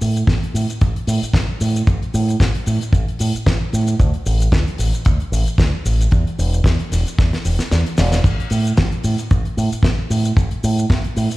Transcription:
0.01 A2, open hi-hat, shaker
0.16 closed hi-hat, shaker
0.27 A1, kick, snare, closed hi-hat, shaker
0.43 closed hi-hat
0.54 A2, open hi-hat, shaker
0.70 closed hi-hat, shaker
0.81 A1, kick, closed hi-hat, shaker
0.96 closed hi-hat
1.07 A2, open hi-hat, shaker
1.22 muted fingered electric bass stroke, closed hi-hat, shaker
1.34 A1, kick, snare, closed hi-hat, shaker
1.60 A2, open hi-hat, shaker
1.76 closed hi-hat, shaker
1.87 A1, kick, closed hi-hat, shaker
2.02 closed hi-hat
2.14 A2, open hi-hat, shaker
2.28 closed hi-hat, shaker
2.40 A1, kick, snare, closed hi-hat, shaker
2.55 closed hi-hat
2.66 A2, open hi-hat, shaker
2.81 closed hi-hat, shaker
2.92 A1, kick, closed hi-hat, shaker
3.08 closed hi-hat
3.19 A2, open hi-hat, shaker
3.34 muted fingered electric bass stroke, closed hi-hat, shaker
3.46 A1, kick, snare, closed hi-hat, shaker
3.73 A2, open hi-hat, shaker
3.87 closed hi-hat, shaker
3.99 D2, kick, closed hi-hat, shaker
4.14 closed hi-hat
4.26 A1, open hi-hat, shaker
4.40 closed hi-hat, shaker
4.52 D2, kick, snare, closed hi-hat, shaker
4.67 closed hi-hat
4.78 A1, open hi-hat, shaker
4.93 closed hi-hat, shaker
5.05 D2, kick, closed hi-hat, shaker
5.20 closed hi-hat
5.32 A1, open hi-hat, shaker
5.46 closed hi-hat, shaker
5.58 D2, kick, snare, closed hi-hat, shaker
5.85 A1, open hi-hat, shaker
6.01 closed hi-hat, shaker
6.11 E2, kick, closed hi-hat, shaker
6.27 closed hi-hat
6.38 E1, open hi-hat, shaker
6.53 closed hi-hat, shaker
6.64 E2, kick, snare, closed hi-hat, shaker
6.79 closed hi-hat
6.92 E1, snare, open hi-hat, shaker
7.07 closed hi-hat, shaker
7.18 E2, kick, snare, closed hi-hat, shaker
7.33 snare, closed hi-hat
7.45 E1, open hi-hat, shaker
7.59 muted fingered electric bass stroke, snare, closed hi-hat, shaker
7.71 E2, snare, closed hi-hat, shaker
7.86 closed hi-hat
7.98 E1, snare, open hi-hat, shaker
8.12 snare, closed hi-hat, shaker
8.24 A1, kick, closed hi-hat, crash, shaker
8.40 closed hi-hat
8.50 A2, open hi-hat, shaker
8.65 closed hi-hat, shaker
8.77 A1, kick, snare, closed hi-hat, shaker
8.92 closed hi-hat
9.04 A2, open hi-hat, shaker
9.18 closed hi-hat, shaker
9.31 A1, kick, closed hi-hat, shaker
9.45 closed hi-hat
9.57 A2, open hi-hat, shaker
9.72 muted fingered electric bass stroke, closed hi-hat, shaker
9.83 A1, kick, snare, closed hi-hat, shaker
10.10 A2, open hi-hat, shaker
10.25 closed hi-hat, shaker
10.37 A1, kick, closed hi-hat, shaker
10.51 closed hi-hat
10.64 A2, open hi-hat, shaker
10.78 closed hi-hat, shaker
10.90 A1, kick, snare, closed hi-hat, shaker
11.04 closed hi-hat
11.16 A2, open hi-hat, shaker
11.31 closed hi-hat, shaker

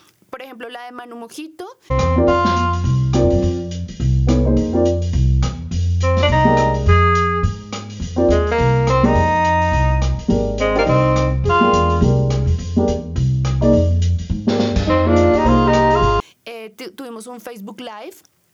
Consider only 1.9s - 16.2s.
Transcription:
Already playing: C4
1.98 E2, cross-stick, closed hi-hat
2.16 C4 F4 A#4 D5
2.27 F2 F4, open hi-hat
2.45 snare
2.56 closed hi-hat
2.73 open hi-hat
2.84 C2, open hi-hat
3.13 C4 F4 A#4 D5, cross-stick, closed hi-hat
3.23 F2
3.30 F#2, open hi-hat
3.42 F2, open hi-hat
3.71 closed hi-hat
3.88 muted upright bass stroke, open hi-hat
4.00 C2, open hi-hat
4.27 B3 E4 A4 C#5, cross-stick, closed hi-hat
4.45 A#3 D#4 G#4 C5
4.56 F2, open hi-hat
4.73 C4 F4 A#4 D5
4.85 closed hi-hat
5.02 open hi-hat
5.13 C2, open hi-hat
5.43 E2, cross-stick, closed hi-hat
5.71 F2, open hi-hat
6.00 C4, closed hi-hat
6.17 snare, open hi-hat
6.23 D4
6.28 C2, open hi-hat
6.32 D#4
6.45 G#3 D4 G4 A#4
6.57 cross-stick, closed hi-hat
6.74 open hi-hat
6.86 F2 G#4, open hi-hat
7.15 closed hi-hat
7.43 G#2, open hi-hat
7.73 cross-stick, closed hi-hat
7.90 open hi-hat
8.00 F2, open hi-hat
8.16 C4 F4 A#4 D5
8.28 D#2 G#3, closed hi-hat
8.47 open hi-hat
8.51 A#3
8.58 C2, open hi-hat
8.87 C4, cross-stick, closed hi-hat
9.03 G#3 D4 D#4 G4 A#4, open hi-hat
9.14 F2, open hi-hat
9.44 closed hi-hat
9.62 open hi-hat
9.72 C2, open hi-hat
10.02 cross-stick, closed hi-hat
10.18 muted upright bass stroke, open hi-hat
10.28 G#1 G#3 D4 G4 A#4, open hi-hat
10.58 G#3 C4, closed hi-hat
10.75 A#3 D4 G4 C5 D#5, open hi-hat
10.85 C2 C4 D#4, open hi-hat
11.16 cross-stick, closed hi-hat
11.44 F2 G#4, open hi-hat
11.49 F4
11.61 G#3 D4 A#4 G5
11.72 E2, closed hi-hat
11.90 open hi-hat
12.01 C2 G#3 D4 G4 A#4, open hi-hat
12.30 cross-stick, closed hi-hat
12.46 E2, open hi-hat
12.58 F2, open hi-hat
12.76 G#3 D4 G4 A#4
12.87 E2, closed hi-hat
13.16 C2, open hi-hat
13.45 cross-stick, closed hi-hat
13.61 A#3 D#4 G#4 D5, open hi-hat
13.73 F2, open hi-hat
14.02 closed hi-hat
14.19 muted upright bass stroke, open hi-hat
14.30 G#2
14.47 G#3 D4 G4 A#4, snare
14.59 snare
14.75 G2, kick, crash
14.86 F2 C4 D#4
15.04 A#3 D#4 F4 G#4 C5
15.08 D4
15.16 closed hi-hat
15.33 G4, muted upright bass stroke, open hi-hat
15.38 D#4
15.43 C2 A#3 D#4 G#4 C5, open hi-hat
15.48 F4
15.65 D#4 G4
15.73 cross-stick, closed hi-hat
15.90 G#4, open hi-hat
15.95 F4
16.01 G#1, open hi-hat

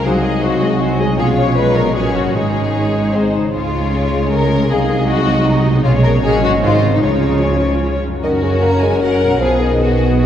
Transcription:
Already playing: C3 G#3 F#4
0.00 C2 D#4 C5 D#5 F5
0.04 C2 F#3 F#4 G#4
0.23 G#3 G#4 D#5
0.42 F#3 F#4 C5 D#5
0.61 G#3 G#4 D#5
0.81 F#3 F#4 C5 G#5
1.00 B2 G#3 G#4 D#5
1.06 C#4
1.11 F4
1.15 B1 G#3 G#4 C#5
1.19 B2 F3 C#4 F4 F5
1.38 C#5
1.56 G#3 F4 B4 C#5 D#5
1.75 A#2 A#4
1.83 C#4
1.87 F#4
1.92 A#2 C#5
1.96 A#1 F#3 C#4 F#4 G#4 C#5
2.15 G#2 F#4
2.27 D#4
2.31 G#1 G#2 G#4 D#5
2.35 D#3 G#3 D#4 C#5
2.96 G#2
3.01 C4
3.05 D#4
3.10 G#4
3.14 G#3 C4 D#4 G#4 C5
3.36 C#3
3.41 G#3
3.45 C#4
3.50 G#4
3.54 C#2 C#3 G#3 C#4 F4 G#4 C#5
3.93 C#5
4.32 A#4 C#5
4.52 C3
4.56 G#3
4.61 D#4
4.65 G#4
4.69 C2 C3 F#3 D#4 G#4 D#5 F5
5.08 F#4 D#5
5.46 D#4
5.67 B2
5.71 G#3
5.76 C#4
5.80 G#4
5.84 B1 B2 G#3 C#4 F4 G#4 C#5
6.03 A#2 A#4
6.10 A#3
6.14 C#4
6.19 F#4
6.23 A#1 A#2 F#3 C#4 F#4 G#4 D#5
6.44 G#2 F#4
6.49 C4
6.53 D#4
6.58 G#4
6.62 G#1 G#2 D#3 G#3 C4 D#4 F4 C5
6.84 C#3
6.89 C#4
6.93 D#4 F4
6.98 G#4
7.02 C#2 C#3 F3 C#4 D#4 F4 C#5
7.43 C#4
8.05 F#2
8.10 C#4
8.14 F#4
8.19 F#2 A#4
8.23 F#1 D#3 C#4 F#4 A#4 D#5
8.43 C#3 C#5
8.62 A#3 A#5
8.82 G#3 G#5
9.01 F#3 A#4 F#5
9.23 B2
9.28 G#3
9.32 F#4
9.36 B4
9.40 B1 B2 F3 B3 G#4 F5
9.60 D#3 D#5
9.81 F#4
10.18 F#4

